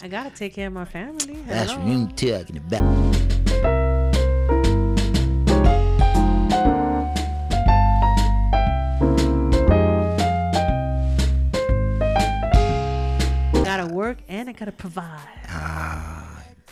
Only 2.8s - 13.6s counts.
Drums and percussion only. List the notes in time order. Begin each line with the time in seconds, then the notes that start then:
3.12 snare, hi-hat pedal
3.30 snare
3.46 snare
3.63 brush sweep, kick
4.13 snare, hi-hat pedal
4.64 snare
4.97 snare
5.14 snare, hi-hat pedal
5.47 snare
5.64 brush sweep, kick, ride
5.99 kick, ride
6.14 hi-hat pedal
6.50 snare
6.65 brush sweep, kick
7.16 snare, hi-hat pedal
7.50 snare
7.66 brush sweep, kick
8.17 snare, hi-hat pedal
8.67 brush sweep, kick
9.17 snare, hi-hat pedal
9.52 kick, snare
9.68 brush sweep, kick
10.18 snare, hi-hat pedal
10.53 snare
10.68 brush sweep, kick
11.18 snare, hi-hat pedal
11.53 snare
11.69 brush sweep, kick
12.19 snare, hi-hat pedal
12.54 kick, ride
12.69 brush sweep
13.19 snare, hi-hat pedal
13.54 snare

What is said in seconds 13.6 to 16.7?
gotta work and I gotta provide. Ah,